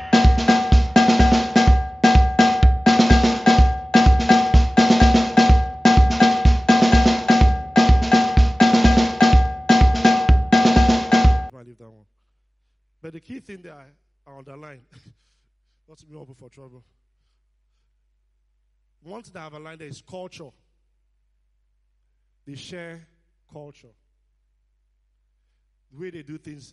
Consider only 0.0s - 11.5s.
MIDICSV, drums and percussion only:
0, 0, Header, 1, 2, 480
1, 0, Start_track
1, 0, Tempo, 478469
1, 1195, Time_signature, 4, 2, 24, 8
1, 11534, End_track
2, 0, Start_track
2, 0, Title_t, "Drums"
2, 128, Note_on_c, 9, 68, 73
2, 132, Note_on_c, 9, 38, 74
2, 229, Note_off_c, 9, 68, 0
2, 233, Note_off_c, 9, 38, 0
2, 246, Note_on_c, 9, 36, 89
2, 347, Note_off_c, 9, 36, 0
2, 376, Note_on_c, 9, 38, 28
2, 476, Note_off_c, 9, 38, 0
2, 482, Note_on_c, 9, 68, 72
2, 488, Note_on_c, 9, 38, 68
2, 582, Note_off_c, 9, 68, 0
2, 588, Note_off_c, 9, 38, 0
2, 721, Note_on_c, 9, 38, 29
2, 724, Note_on_c, 9, 36, 93
2, 821, Note_off_c, 9, 38, 0
2, 824, Note_off_c, 9, 36, 0
2, 963, Note_on_c, 9, 38, 77
2, 963, Note_on_c, 9, 68, 78
2, 1063, Note_off_c, 9, 38, 0
2, 1064, Note_off_c, 9, 68, 0
2, 1086, Note_on_c, 9, 38, 72
2, 1186, Note_off_c, 9, 38, 0
2, 1197, Note_on_c, 9, 38, 73
2, 1202, Note_on_c, 9, 36, 103
2, 1205, Note_on_c, 9, 68, 71
2, 1297, Note_off_c, 9, 38, 0
2, 1302, Note_off_c, 9, 36, 0
2, 1305, Note_off_c, 9, 68, 0
2, 1322, Note_on_c, 9, 38, 76
2, 1422, Note_off_c, 9, 38, 0
2, 1562, Note_on_c, 9, 38, 72
2, 1567, Note_on_c, 9, 68, 69
2, 1662, Note_off_c, 9, 38, 0
2, 1668, Note_off_c, 9, 68, 0
2, 1680, Note_on_c, 9, 36, 99
2, 1780, Note_off_c, 9, 36, 0
2, 2043, Note_on_c, 9, 38, 72
2, 2048, Note_on_c, 9, 68, 77
2, 2143, Note_off_c, 9, 38, 0
2, 2148, Note_off_c, 9, 68, 0
2, 2158, Note_on_c, 9, 36, 98
2, 2259, Note_off_c, 9, 36, 0
2, 2396, Note_on_c, 9, 38, 66
2, 2396, Note_on_c, 9, 68, 80
2, 2496, Note_off_c, 9, 68, 0
2, 2497, Note_off_c, 9, 38, 0
2, 2637, Note_on_c, 9, 36, 98
2, 2737, Note_off_c, 9, 36, 0
2, 2871, Note_on_c, 9, 68, 72
2, 2875, Note_on_c, 9, 38, 73
2, 2971, Note_off_c, 9, 68, 0
2, 2975, Note_off_c, 9, 38, 0
2, 3000, Note_on_c, 9, 38, 75
2, 3101, Note_off_c, 9, 38, 0
2, 3109, Note_on_c, 9, 68, 69
2, 3116, Note_on_c, 9, 36, 99
2, 3117, Note_on_c, 9, 38, 87
2, 3209, Note_off_c, 9, 68, 0
2, 3216, Note_off_c, 9, 36, 0
2, 3217, Note_off_c, 9, 38, 0
2, 3245, Note_on_c, 9, 38, 71
2, 3346, Note_off_c, 9, 38, 0
2, 3473, Note_on_c, 9, 68, 78
2, 3483, Note_on_c, 9, 38, 76
2, 3574, Note_off_c, 9, 68, 0
2, 3583, Note_off_c, 9, 38, 0
2, 3596, Note_on_c, 9, 36, 95
2, 3696, Note_off_c, 9, 36, 0
2, 3952, Note_on_c, 9, 68, 76
2, 3963, Note_on_c, 9, 38, 77
2, 4052, Note_off_c, 9, 68, 0
2, 4063, Note_off_c, 9, 38, 0
2, 4075, Note_on_c, 9, 36, 96
2, 4176, Note_off_c, 9, 36, 0
2, 4206, Note_on_c, 9, 38, 26
2, 4305, Note_on_c, 9, 68, 77
2, 4306, Note_off_c, 9, 38, 0
2, 4317, Note_on_c, 9, 38, 72
2, 4405, Note_off_c, 9, 68, 0
2, 4417, Note_off_c, 9, 38, 0
2, 4553, Note_on_c, 9, 38, 28
2, 4554, Note_on_c, 9, 36, 92
2, 4654, Note_off_c, 9, 36, 0
2, 4654, Note_off_c, 9, 38, 0
2, 4786, Note_on_c, 9, 68, 68
2, 4794, Note_on_c, 9, 38, 76
2, 4886, Note_off_c, 9, 68, 0
2, 4894, Note_off_c, 9, 38, 0
2, 4916, Note_on_c, 9, 38, 74
2, 5016, Note_off_c, 9, 38, 0
2, 5018, Note_on_c, 9, 68, 72
2, 5029, Note_on_c, 9, 38, 81
2, 5032, Note_on_c, 9, 36, 106
2, 5118, Note_off_c, 9, 68, 0
2, 5130, Note_off_c, 9, 38, 0
2, 5133, Note_off_c, 9, 36, 0
2, 5160, Note_on_c, 9, 38, 77
2, 5260, Note_off_c, 9, 38, 0
2, 5387, Note_on_c, 9, 68, 76
2, 5393, Note_on_c, 9, 38, 81
2, 5487, Note_off_c, 9, 68, 0
2, 5494, Note_off_c, 9, 38, 0
2, 5512, Note_on_c, 9, 36, 96
2, 5612, Note_off_c, 9, 36, 0
2, 5871, Note_on_c, 9, 38, 73
2, 5871, Note_on_c, 9, 68, 75
2, 5971, Note_off_c, 9, 38, 0
2, 5972, Note_off_c, 9, 68, 0
2, 5991, Note_on_c, 9, 36, 95
2, 6091, Note_off_c, 9, 36, 0
2, 6119, Note_on_c, 9, 38, 29
2, 6219, Note_off_c, 9, 38, 0
2, 6223, Note_on_c, 9, 68, 74
2, 6235, Note_on_c, 9, 38, 70
2, 6323, Note_off_c, 9, 68, 0
2, 6335, Note_off_c, 9, 38, 0
2, 6471, Note_on_c, 9, 38, 27
2, 6472, Note_on_c, 9, 36, 86
2, 6572, Note_off_c, 9, 38, 0
2, 6573, Note_off_c, 9, 36, 0
2, 6707, Note_on_c, 9, 68, 81
2, 6712, Note_on_c, 9, 38, 80
2, 6807, Note_off_c, 9, 68, 0
2, 6813, Note_off_c, 9, 38, 0
2, 6840, Note_on_c, 9, 38, 80
2, 6941, Note_off_c, 9, 38, 0
2, 6945, Note_on_c, 9, 68, 74
2, 6953, Note_on_c, 9, 38, 78
2, 6955, Note_on_c, 9, 36, 99
2, 7045, Note_off_c, 9, 68, 0
2, 7053, Note_off_c, 9, 38, 0
2, 7055, Note_off_c, 9, 36, 0
2, 7079, Note_on_c, 9, 38, 76
2, 7179, Note_off_c, 9, 38, 0
2, 7308, Note_on_c, 9, 68, 73
2, 7320, Note_on_c, 9, 38, 80
2, 7408, Note_off_c, 9, 68, 0
2, 7421, Note_off_c, 9, 38, 0
2, 7435, Note_on_c, 9, 36, 100
2, 7536, Note_off_c, 9, 36, 0
2, 7784, Note_on_c, 9, 68, 72
2, 7797, Note_on_c, 9, 38, 76
2, 7884, Note_off_c, 9, 68, 0
2, 7897, Note_off_c, 9, 38, 0
2, 7915, Note_on_c, 9, 36, 90
2, 8015, Note_off_c, 9, 36, 0
2, 8042, Note_on_c, 9, 38, 28
2, 8142, Note_off_c, 9, 38, 0
2, 8142, Note_on_c, 9, 68, 71
2, 8158, Note_on_c, 9, 38, 73
2, 8243, Note_off_c, 9, 68, 0
2, 8258, Note_off_c, 9, 38, 0
2, 8398, Note_on_c, 9, 36, 83
2, 8400, Note_on_c, 9, 38, 25
2, 8498, Note_off_c, 9, 36, 0
2, 8501, Note_off_c, 9, 38, 0
2, 8629, Note_on_c, 9, 68, 80
2, 8639, Note_on_c, 9, 38, 83
2, 8729, Note_off_c, 9, 68, 0
2, 8739, Note_off_c, 9, 38, 0
2, 8761, Note_on_c, 9, 38, 68
2, 8862, Note_off_c, 9, 38, 0
2, 8871, Note_on_c, 9, 38, 88
2, 8877, Note_on_c, 9, 36, 102
2, 8879, Note_on_c, 9, 68, 72
2, 8971, Note_off_c, 9, 38, 0
2, 8977, Note_off_c, 9, 36, 0
2, 8979, Note_off_c, 9, 68, 0
2, 8997, Note_on_c, 9, 38, 75
2, 9098, Note_off_c, 9, 38, 0
2, 9235, Note_on_c, 9, 68, 80
2, 9248, Note_on_c, 9, 38, 77
2, 9335, Note_off_c, 9, 68, 0
2, 9348, Note_off_c, 9, 38, 0
2, 9360, Note_on_c, 9, 36, 99
2, 9461, Note_off_c, 9, 36, 0
2, 9724, Note_on_c, 9, 68, 71
2, 9729, Note_on_c, 9, 38, 74
2, 9824, Note_off_c, 9, 68, 0
2, 9830, Note_off_c, 9, 38, 0
2, 9842, Note_on_c, 9, 36, 88
2, 9943, Note_off_c, 9, 36, 0
2, 9974, Note_on_c, 9, 38, 25
2, 10074, Note_off_c, 9, 38, 0
2, 10079, Note_on_c, 9, 38, 72
2, 10079, Note_on_c, 9, 68, 79
2, 10179, Note_off_c, 9, 68, 0
2, 10180, Note_off_c, 9, 38, 0
2, 10322, Note_on_c, 9, 36, 93
2, 10422, Note_off_c, 9, 36, 0
2, 10559, Note_on_c, 9, 38, 75
2, 10559, Note_on_c, 9, 68, 81
2, 10659, Note_off_c, 9, 38, 0
2, 10659, Note_off_c, 9, 68, 0
2, 10684, Note_on_c, 9, 38, 82
2, 10784, Note_off_c, 9, 38, 0
2, 10795, Note_on_c, 9, 38, 78
2, 10797, Note_on_c, 9, 68, 66
2, 10802, Note_on_c, 9, 36, 109
2, 10895, Note_off_c, 9, 38, 0
2, 10898, Note_off_c, 9, 68, 0
2, 10902, Note_off_c, 9, 36, 0
2, 10920, Note_on_c, 9, 38, 72
2, 11020, Note_off_c, 9, 38, 0
2, 11152, Note_on_c, 9, 68, 79
2, 11163, Note_on_c, 9, 38, 70
2, 11253, Note_off_c, 9, 68, 0
2, 11263, Note_off_c, 9, 38, 0
2, 11281, Note_on_c, 9, 36, 93
2, 11382, Note_off_c, 9, 36, 0
2, 11534, End_track
0, 0, End_of_file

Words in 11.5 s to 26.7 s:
might leave that one. But the key thing that I, I underline, not to be open for trouble. One thing that I've aligned there is culture. They share culture. The way they do things,